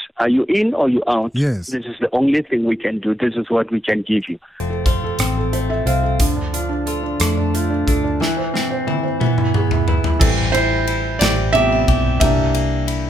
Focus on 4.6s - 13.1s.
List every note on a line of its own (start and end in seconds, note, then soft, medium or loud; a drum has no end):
4.60 5.15 F1 medium
4.60 6.16 F3 soft
4.60 5.53 A3 medium
4.60 5.18 C4 soft
4.60 4.70 A4 soft
4.60 4.85 C5 soft
4.70 5.02 A4 soft
4.86 6.26 F4 medium
4.86 5.52 C5 soft
4.86 kick medium
4.86 cross-stick soft
4.86 closed hi-hat soft
5.04 5.36 A4 soft
5.19 5.82 A1 medium
5.19 5.86 C4 medium
5.19 6.17 C4 medium
5.19 cross-stick medium
5.19 closed hi-hat medium
5.37 5.68 A4 soft
5.53 7.54 A3 soft
5.53 5.69 C5 medium
5.53 closed hi-hat soft
5.70 6.02 A4 soft
5.70 5.85 E5 medium
5.86 6.17 C2 medium
5.86 6.27 C4 medium
5.86 6.19 C5 soft
5.86 6.17 F5 medium
5.86 closed hi-hat soft
6.03 6.19 A4 soft
6.19 7.16 D2 medium
6.19 8.17 D3 medium
6.19 8.20 F3 medium
6.19 kick medium
6.19 closed hi-hat medium
6.36 6.68 D4 soft
6.53 7.20 D4 soft
6.53 7.52 F4 soft
6.53 closed hi-hat soft
6.69 7.02 D4 soft
6.86 8.28 F4 medium
6.86 7.85 A4 medium
6.86 closed hi-hat soft
7.03 7.36 D4 soft
7.20 7.83 F2 medium
7.20 8.17 A3 medium
7.20 7.87 D4 medium
7.20 cross-stick medium
7.20 closed hi-hat medium
7.37 7.68 D4 soft
7.54 8.28 A3 medium
7.54 8.19 F4 soft
7.54 closed hi-hat soft
7.70 8.02 D4 soft
7.87 8.19 D2 medium
7.87 8.28 D4 medium
7.87 8.19 A4 medium
7.87 kick medium
7.87 closed hi-hat soft
8.04 8.20 D4 soft
8.21 8.85 E3 medium
8.21 11.58 E3 medium
8.21 snare soft
8.37 8.69 C5 soft
8.54 9.19 C4 soft
8.54 9.20 C4 medium
8.54 snare medium
8.71 9.02 C5 soft
8.87 9.19 E3 soft
8.87 9.87 E4 medium
8.87 high tom medium
9.03 9.20 C5 soft
9.20 10.18 E3 medium
9.20 9.53 B3 medium
9.20 mid tom medium
9.38 9.70 E4 medium
9.38 mid tom medium
9.54 10.21 B3 medium
9.54 10.19 G#4 medium
9.54 mid tom medium
9.71 10.03 E4 soft
9.71 floor tom medium
9.88 10.88 E4 medium
9.88 10.20 B4 soft
9.88 floor tom medium
10.04 10.21 E4 soft
10.04 floor tom medium
10.20 11.17 A1 medium
10.20 12.17 E3 medium
10.20 11.52 G3 soft
10.20 10.54 C4 medium
10.20 10.29 C4 medium
10.20 10.27 A4 medium
10.20 12.18 B4 medium
10.20 kick loud
10.20 crash medium
10.52 11.21 C4 medium
10.52 11.17 E4 medium
10.52 11.22 C5 medium
10.52 ride soft
10.87 11.55 E4 medium
10.87 ride soft
11.19 11.84 A1 medium
11.19 12.28 C4 medium
11.19 11.52 G4 medium
11.19 11.55 D5 medium
11.19 snare loud
11.19 ride medium
11.53 11.84 C3 soft
11.53 11.84 G3 soft
11.53 11.85 B3 soft
11.53 11.72 D4 medium
11.53 12.18 G4 medium
11.53 12.18 E5 loud
11.53 ride soft
11.72 12.29 E4 soft
11.88 12.20 B1 medium
11.88 12.28 G4 medium
11.88 kick medium
11.88 ride soft
12.20 13.09 C2 loud
12.20 13.09 E3 soft
12.20 13.09 G3 medium
12.20 13.09 A#3 soft
12.20 13.09 D4 medium
12.20 12.93 G4 medium
12.20 12.92 E5 medium
12.20 kick loud
12.20 ride medium
12.55 13.09 A#3 medium
12.55 ride soft
12.88 13.09 E4 medium
12.88 ride soft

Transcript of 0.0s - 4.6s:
Are you in or you out? Yes. This is the only thing we can do. This is what we can give you.